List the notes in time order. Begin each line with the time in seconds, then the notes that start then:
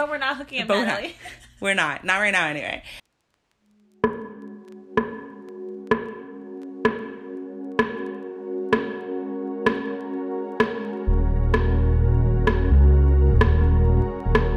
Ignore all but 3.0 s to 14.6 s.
3.57 G#3
3.80 F#4
3.87 C#4
4.04 cross-stick
4.71 A#4
4.97 cross-stick
5.91 cross-stick
6.85 cross-stick
7.79 cross-stick
8.73 cross-stick
9.66 cross-stick
10.60 cross-stick
11.07 D#1
11.54 cross-stick
12.47 cross-stick
12.71 C#2
13.32 D#1
13.41 cross-stick
14.26 D#1
14.35 cross-stick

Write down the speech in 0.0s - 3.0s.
But we're not hooking up But we're not. Natalie. We're not. Not right now, anyway.